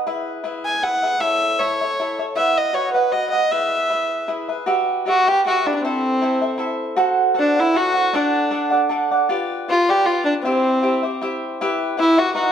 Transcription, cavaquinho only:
0.07 E4 G#4 B4 E5
0.44 E4 G#4 B4 E5
0.83 E4 G#4 B4 E5
1.03 G#4 B4 E5
1.20 E4 A4 C#5 E5
1.60 E4 A4 C#5 E5
1.81 A4 C#5 E5
2.00 E4 A4 C#5 E5
2.19 A4 C#5 E5
2.36 E4 B4 E5 F#5
2.73 F#4 B4 D#5 F#5
2.95 B4 D#5 F#5
3.12 F#4 B4 D#5 F#5
3.32 B4 D#5 F#5
3.52 E4 G#4 B4 E5
3.90 E4 G#4 B4 E5
4.28 E4 G#4 B4 E5
4.48 G#4 B4 E5
4.66 F#4 G4 B4 E5
5.06 F#4 G4 B4 E5
5.27 G4 B4 E5
5.46 F#4 G4 B4 E5
5.66 G4 B4 E5
5.84 E4 A4 C5 E5
6.22 E4 A4 C5 E5
6.42 A4 C5 E5
6.58 E4 A4 C5 E5
6.96 F#4 A4 C5 F#5
7.34 F#4 A4 C5 F#5
7.56 A4 C5 F#5
7.74 F#4 A4 C5 F#5
7.94 A4 C5 F#5
8.13 D4 A4 D5 F#5
8.51 D4 A4 D5 F#5
8.70 A4 D5 F#5
8.89 D4 A4 D5 F#5
9.11 A4 D5 F#5
9.29 F4 G4 B4 D5
9.68 F4 G4 B4 D5
9.89 G4 B4 D5
10.06 F4 G4 B4 D5
10.45 E4 G4 C5 E5
10.83 E4 G4 C5 E5
11.03 G4 C5 E5
11.21 E4 G4 C5 E5
11.61 E4 G4 B4 E5
11.97 E4 G4 B4 E5
12.18 G4 B4 E5
12.34 D#4 B4 D#5 F#5

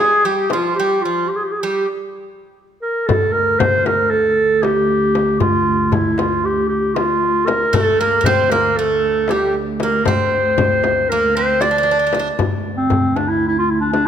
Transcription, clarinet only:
0.00 G#4
0.24 G4
0.51 F4
0.75 G4
1.02 F4
1.28 G4
1.36 G#4
1.43 G4
1.52 G#4
1.60 G4
2.82 A#4
3.07 A4
3.32 A#4
3.59 C5
3.86 A#4
4.10 A4
4.63 G4
5.40 F4
5.93 E4
6.19 F4
6.45 G4
6.69 G4
6.95 F4
7.46 A#4
7.74 A4
8.00 A#4
8.25 C5
8.51 A#4
8.77 A4
9.30 G4
9.81 A#4
10.05 C5
11.09 A#4
11.35 C5
11.61 D5
12.77 C4
13.16 D4
13.28 E4
13.48 E4
13.59 F4
13.70 E4
13.80 D4
13.93 D4

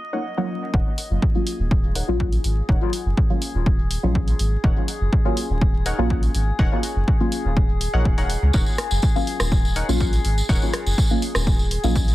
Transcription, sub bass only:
0.74 D#1
1.10 F#1
1.59 D#1
2.08 A#1
2.44 G#1
2.69 D#1
3.06 F#1
3.54 D#1
4.03 A#1
4.39 G#1
4.64 D#1
5.01 F#1
5.50 D#1
5.98 A#1
6.35 G#1
6.59 D#1
6.96 F#1
7.45 D#1
7.94 A#1
8.42 C#2
8.54 D#1
8.91 F#1
9.40 D#1
9.89 A#1
10.25 G#1
10.49 D#1
10.86 F#1
11.35 D#1
11.84 A#1

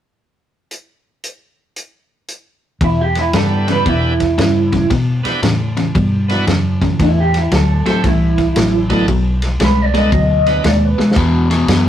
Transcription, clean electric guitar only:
2.84 E4
3.01 G4
3.19 E4
3.37 A4
3.72 B4
3.89 E4
7.02 E4
7.20 G4
7.38 E4
7.55 A4
7.90 A4
8.07 E4
9.64 B4
9.82 D5
9.99 D#5
10.69 D5
10.85 B4

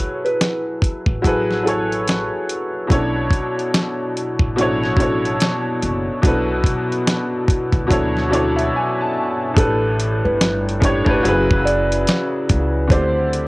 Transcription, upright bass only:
1.07 A1
2.91 B1
4.40 A1
5.83 F#1
6.24 B1
7.73 D2
9.57 A1
10.25 G1
11.07 G1
11.24 F#1
12.50 C#2
12.91 D2

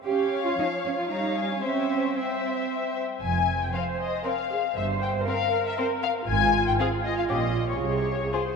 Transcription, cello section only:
0.08 G4
0.46 F4
0.59 D#4
0.85 C#4
0.98 F4
1.10 D#4
1.50 C#4
1.63 C#4
2.16 C4
3.21 F2
4.77 G2
6.28 G#2
7.30 A#2
7.81 C3

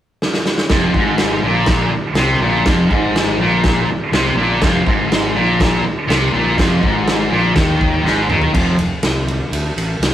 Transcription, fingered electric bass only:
0.69 F1
0.93 G#1
1.42 A#1
1.91 muted fingered electric bass stroke
2.14 C2
2.39 A#1
2.65 F1
2.90 G#1
3.38 A#1
3.88 muted fingered electric bass stroke
4.12 C2
4.34 A#1
4.61 F1
4.86 G#1
5.35 A#1
5.84 muted fingered electric bass stroke
6.08 C2
6.33 A#1
6.57 F1
6.82 G#1
7.31 A#1
7.56 D#2
8.03 G#1
8.28 D#2
8.53 F1
9.02 C2
9.51 D2
9.76 A1
9.99 C2

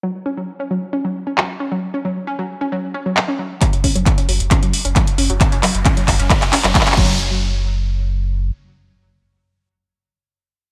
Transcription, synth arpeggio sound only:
0.03 F#3
0.26 C#4
0.37 F#3
0.60 C#4
0.71 F#3
0.93 C#4
1.05 F#3
1.27 C#4
1.38 F#3
1.60 C#4
1.72 F#3
1.94 C#4
2.05 F#3
2.27 C#4
2.39 F#3
2.61 C#4
2.72 F#3
2.94 C#4
3.06 F#3
3.28 C#4
3.39 F#3
3.62 F#3
3.84 C#4
3.95 F#3
4.18 C#4
4.29 F#3
4.51 C#4
4.63 F#3
4.85 C#4
4.96 F#3
5.18 C#4
5.30 F#3
5.52 C#4
5.63 F#3
5.86 C#4
5.97 F#3
6.19 C#4
6.30 F#3
6.53 C#4
6.64 F#3
6.86 C#4
6.97 F#3

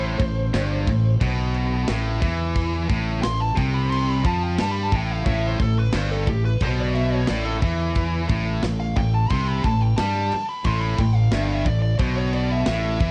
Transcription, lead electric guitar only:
Already playing: C5
3.23 C6
3.40 A5
3.58 G5
3.74 B5
3.90 C6
4.09 B5
4.26 A5
4.43 G5
4.60 A5
4.71 B5
4.83 A5
4.96 G5
5.11 F5
5.29 E5
5.47 C5
5.62 A4
5.79 B4
5.96 C5
6.11 A4
6.29 G4
6.45 B4
6.63 C5
6.80 D5
6.95 E5
7.14 C#5
7.29 D5
7.45 A4
8.80 F5
8.97 G5
9.14 A5
9.30 C6
9.47 B5
9.64 A5
9.81 G5
9.96 A5
10.49 B5
10.65 C6
10.81 B5
10.99 G5
11.15 F5
11.33 E5
11.44 F5
11.54 E5
11.65 D5
11.82 D5
11.99 C5
12.17 C#5
12.34 D5
12.51 E5

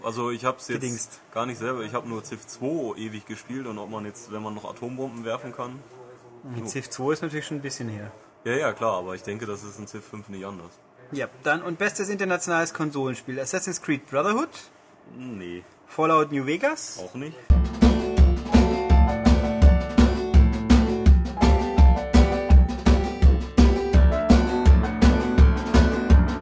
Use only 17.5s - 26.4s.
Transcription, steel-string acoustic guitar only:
Already playing: A2
17.81 D3 A3 D4 F#4
17.99 D4 F#4
18.17 D3
18.52 D3 A3 D4 F#4
18.71 D4 F#4
18.90 A2
19.25 D3 A3 D4 F#4
19.62 D3
19.97 D3 A3 D4 F#4
20.15 D4 F#4
20.34 A2
20.70 D3 A3 D4 F#4
20.86 D4 F#4
21.06 G2
21.41 D3 G3 B3 G4
21.59 B3 G4
21.78 D3
22.13 D3 G3 B3 G4
22.32 B3 G4
22.51 G2
22.85 D3 G3 B3 G4
23.04 B3 G4
23.22 D3
23.57 D3 G3 B3 G4
23.76 B3 G4
23.93 D3
24.29 D3 A3 D4 F#4
24.47 D4 F#4
24.65 A2
25.01 D3 A3 D4 F#4
25.20 D4 F#4
25.38 D3
25.74 D3 A3 D4 F#4
25.92 D4 F#4
26.10 F#2

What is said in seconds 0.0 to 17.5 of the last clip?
Also ich hab's jetzt Gedingst. gar nicht selber. Ich habe nur Civ 2 ewig gespielt und ob man jetzt, wenn man noch Atombomben werfen kann. Civ 2 ist natürlich schon ein bisschen her. Ja, ja, klar, aber ich denke, das ist in Civ 5 nicht anders. Ja, dann und bestes internationales Konsolenspiel Assassin's Creed Brotherhood, Nee, Fallout New Vegas, auch nicht.